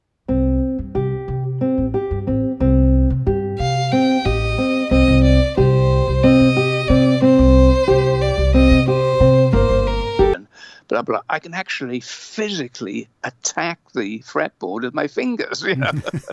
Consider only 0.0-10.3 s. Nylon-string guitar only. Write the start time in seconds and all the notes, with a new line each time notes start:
0.28 C4
0.95 G4
1.61 C4
1.94 G4
2.27 C4
2.61 C4
3.27 G4
3.92 C4
4.25 G4
4.58 C4
4.91 C4
5.57 G4
6.24 C4
6.57 G4
6.89 C4
7.22 C4
7.88 G4
8.54 C4
8.88 G4
9.20 C4
9.53 A#3
10.19 G4